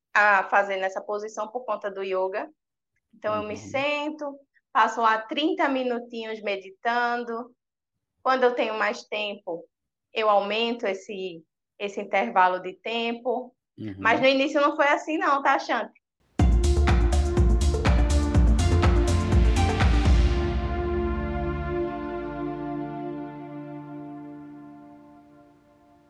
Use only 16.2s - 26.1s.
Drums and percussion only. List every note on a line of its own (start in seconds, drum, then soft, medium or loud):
16.39 kick loud
16.39 shaker soft
16.52 shaker soft
16.64 open hi-hat loud
16.64 shaker medium
16.76 shaker soft
16.88 kick loud
16.88 clap loud
16.88 shaker soft
17.01 shaker soft
17.13 open hi-hat loud
17.13 low woodblock soft
17.13 shaker medium
17.25 shaker soft
17.37 kick loud
17.37 shaker soft
17.49 shaker soft
17.61 open hi-hat loud
17.61 shaker medium
17.74 shaker soft
17.86 kick loud
17.86 clap loud
17.86 shaker soft
17.98 low woodblock soft
17.98 shaker soft
18.10 open hi-hat loud
18.10 shaker medium
18.23 shaker soft
18.35 kick loud
18.35 shaker soft
18.47 shaker soft
18.59 open hi-hat loud
18.59 shaker medium
18.71 shaker soft
18.83 kick loud
18.83 clap loud
18.83 low woodblock medium
18.83 shaker soft
18.96 shaker soft
19.08 open hi-hat loud
19.08 shaker medium
19.20 shaker soft
19.32 kick loud
19.32 shaker soft
19.45 shaker soft
19.56 open hi-hat loud
19.56 shaker medium
19.69 low woodblock soft
19.69 shaker soft
19.81 kick loud
19.81 clap loud
19.81 shaker soft
19.93 shaker soft
20.05 kick loud
20.05 crash medium